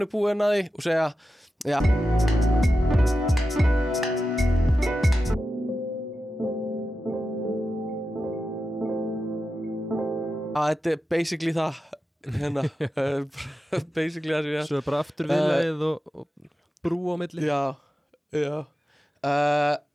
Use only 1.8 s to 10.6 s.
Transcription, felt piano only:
X:1
M:4/4
L:1/16
Q:"Swing 16ths" 1/4=137
K:Ador
V:1 name="Felt piano"
[DFB]8- [DFB]2 [DFB]6 | [DFB]8- [DFB]2 z [DFB]4- [DFB] | [A,Gc]8- [A,Gc]2 [A,Gc]6 | [A,Gc]8- [A,Gc]2 [A,Gc]6 |
[A,Gc]8- [A,Gc]2 [A,Gc]6 |]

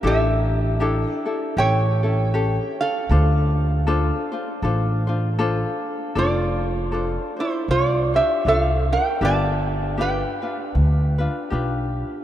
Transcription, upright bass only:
X:1
M:4/4
L:1/8
Q:"Swing" 1/4=78
K:Dm
V:1 name="Upright bass" clef=bass
A,,,4 A,,,4 | D,,4 A,,,4 | [K:F] F,,,4 C,,2 C,,2 | G,,,4 D,,2 =B,,,2 |]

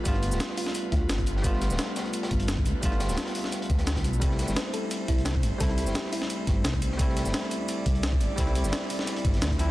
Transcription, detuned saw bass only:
X:1
M:4/4
L:1/16
Q:1/4=173
K:C
V:1 name="Detuned saw bass" clef=bass
G,,,3 D,,, z6 D,,2 G,,,4 | G,,,3 D,,, z6 G,,,4 D,, z | G,,,3 D,,, z6 D,,4 B,,,2 | C,,3 G,,, z6 C,,4 G,,, z |
C,,3 G,,, z6 G,,,2 C,,4 | C,,3 G,,, z6 C,,4 G,,, z | C,,3 G,,, z6 G,,,2 D,,4 |]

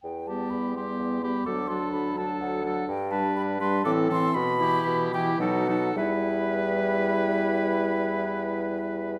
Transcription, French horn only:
X:1
M:3/4
L:1/8
Q:1/4=120
K:Em
V:1 name="French horn" clef=bass
z G,2 G,2 G, | F, F,2 F,2 F, | z G,2 G, E, E, | z E,2 E, F, F, |
G,6- | G,6 |]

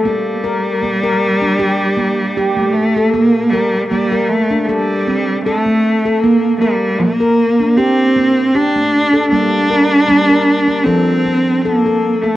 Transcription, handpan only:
X:1
M:4/4
L:1/16
Q:"Swing 16ths" 1/4=78
K:Gm
V:1 name="Handpan"
B,2 B2 B, B2 D G2 B,2 G A,2 A | B,2 B2 B, B2 D A2 C2 A A,2 A | B,2 B2 B, B2 D G2 B,2 G A,2 A | B,2 B2 B, B2 D A2 C2 A A2 A |]
V:2 name="Handpan" clef=bass
z16 | z16 | z16 | G,4 G,4 F,8 |]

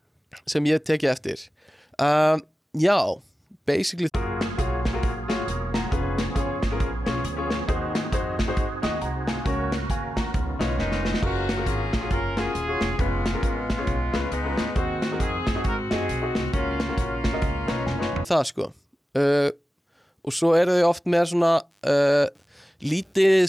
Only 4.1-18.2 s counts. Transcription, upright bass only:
X:1
M:4/4
L:1/8
Q:"Swing" 1/4=136
K:F#
V:1 name="Upright bass" clef=bass
F,,,2 B,,,2 A,,, G,,, =E,,,2 | E,,,2 F,,, G,,, A,,, B,,, =D,,2 | D,,2 E,,2 F,, D,, ^B,,,2 | C,,2 D,,2 C,, B,,, E,,,2 |
F,,,2 G,,, A,,, F,,,2 D,,, =E,,, | E,,,2 G,,, A,,, B,,, C,, C,, =D,, | D,,2 E,, F,, G,, F,, B,,, ^B,,, | C,,2 A,,,2 C,, B,,, F,,, =G,,, |]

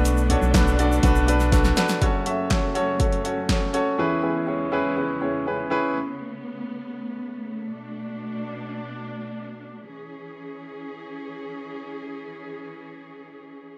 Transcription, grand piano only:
X:1
M:4/4
L:1/8
Q:1/4=122
K:Emix
V:1 name="Grand piano"
[DFAB] [DFAc] [DFAB] [DFAd] [DFAB] [DFAB] [DFAB] [DFAB] | [CFAc] [CFAe] [CFAc] [CFAc] [CFAc] [CFAc] [CFAc] [CFAc] | [CEGB] [CEGB] [CEGc] [CEGB] [CEGB] [CEGc] [CEGB] [CEGB] | z8 |
z8 | z8 | z8 |]
V:2 name="Grand piano" clef=bass
B,,2 z6 | [F,,,F,,]8 | [E,,E,]8 | z8 |
z8 | z8 | z8 |]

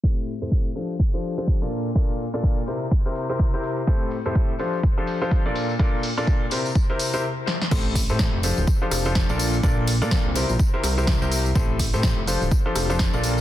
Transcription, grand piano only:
X:1
M:4/4
L:1/16
Q:"Swing 16ths" 1/4=125
K:F
V:1 name="Grand piano"
[A,,CEGAc]2 z [A,,CEGAc]2 z [F,DFGAc] z2 [F,DFGAc]2 [F,DFGAc]2 [B,,DFABd]2 z | [B,,DFABd]2 z [B,,DFABd]2 z [C,CEGBc] z2 [C,CEGBc]2 [C,CEGBc]2 [C,CEGBc]2 z | [A,,CEGAc]2 z [A,,CEGAc]2 z [F,DFGAc] z2 [F,DFGAc]2 [F,DFGAc]2 [B,,DFABd]2 z | [B,,DFABd]2 z [B,,DFABd]2 z [C,CEGBc] z2 [C,CEGBc]2 [C,CEGBc] z4 |
[A,,CEGAc]2 z [A,,CEGAc]2 z [F,DFGAc] z2 [F,DFGAc]2 [F,DFGAc]2 [B,,DFABd]2 z | [B,,DFABd]2 z [B,,DFABd]2 z [C,CEGBc] z2 [C,CEGBc]2 [C,CEGBc]2 [C,CEGBc]2 z | [A,,CEGAc]2 z [A,,CEGAc]2 z [F,DFGAc] z2 [F,DFGAc]2 [F,DFGAc]2 [B,,DFABd]2 z |]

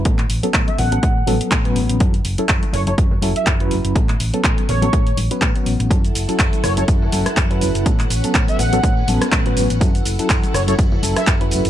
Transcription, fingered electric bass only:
X:1
M:4/4
L:1/16
Q:"Swing 16ths" 1/4=123
K:F#m
V:1 name="Fingered electric bass" clef=bass
A,, z A,,, z A,, z A,,, z A,, z A,,, z A,,2 A,,, A,,, | F,, z F,,, z F,, z F,,, z F,, z F,,, z F,,2 F,,, F,,, | A,, z A,,, z A,, z A,,, z A,, z A,,, z A,, z A,,, A,,, | F,, z F,,, z F,, z F,,, z F,, z F,,, z F,,2 F,,, F,,, |
A,, z A,,, z A,, z A,,, z A,, z A,,, z A,,2 A,,, A,,, | z2 F,,, z F,, z F,,, z F,, z F,,, z F,,2 F,,, F,,, |]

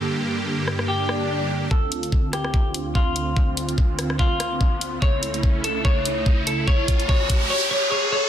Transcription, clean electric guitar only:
X:1
M:4/4
L:1/8
Q:"Swing 16ths" 1/4=145
K:Dm
V:1 name="Clean electric guitar"
A z3 G4 | A3 G3 F2- | F z3 F4 | ^c3 A c3 A |
^c2 c2 c c c c |]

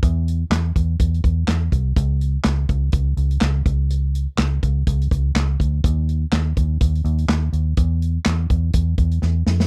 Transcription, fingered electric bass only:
X:1
M:4/4
L:1/8
Q:"Swing 16ths" 1/4=124
K:C#dor
V:1 name="Fingered electric bass" clef=bass
E,,2 E,, E,, E,, E,, E,, =C,, | C,,2 C,, C,, C,, C,, C,, C,,- | C,,2 C,, C,, C,, C,, C,, =D,, | D,,2 D,, D,, D,, D,, D,, D,, |
E,,2 E,, E,, E,, E,, E,, ^E,, |]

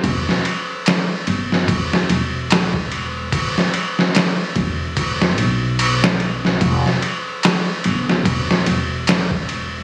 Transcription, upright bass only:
X:1
M:4/4
L:1/8
Q:"Swing 16ths" 1/4=73
K:Em
V:1 name="Upright bass" clef=bass
E,,, z2 G,,, E,,, E,,,3 | z3 E,,,2 B,,,3 | E,,, z2 G,,, E,,, E,,,3 |]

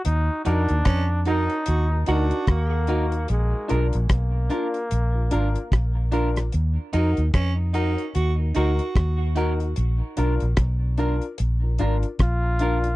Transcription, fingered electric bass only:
X:1
M:4/4
L:1/16
Q:"Swing 16ths" 1/4=74
K:Ebm
V:1 name="Fingered electric bass" clef=bass
E,, z F,, E,, F,,3 z E,,2 =D,, z E,,4 | B,,, z C,, B,,, C,,2 z2 B,,,2 A,,, z B,,,4 | E,, z F,, E,, F,,3 z E,,2 =D,, z E,,4 | B,,, z C,, B,,, C,,3 z B,,,2 A,,, z B,,,4 |]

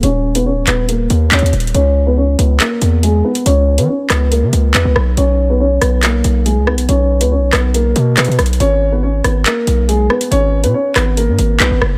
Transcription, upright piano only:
X:1
M:4/4
L:1/16
Q:1/4=140
K:G#m
V:1 name="Upright piano"
[Cc]3 [B,B] [Cc]2 [B,B]2 [A,A]4 [Cc]2 z2 | [Cc]3 [B,B] [Cc]2 [B,B]2 [A,A]4 [G,G]2 [B,B]2 | [Cc]3 [B,B] [Cc]2 [B,B]2 [A,A]4 [B,B]2 z2 | [Cc]3 [B,B] [Cc]2 [B,B]2 [A,A]4 [G,G]2 [B,B]2 |
[Cc]3 [B,B] [Cc]2 [B,B]2 [A,A]4 [B,B]2 z2 | [Cc]3 [B,B] [Cc]2 [B,B]2 [A,A]4 [G,G]2 [B,B]2 | [Cc]3 [B,B] [Cc]2 [B,B]2 [A,A]4 [B,B]2 z2 |]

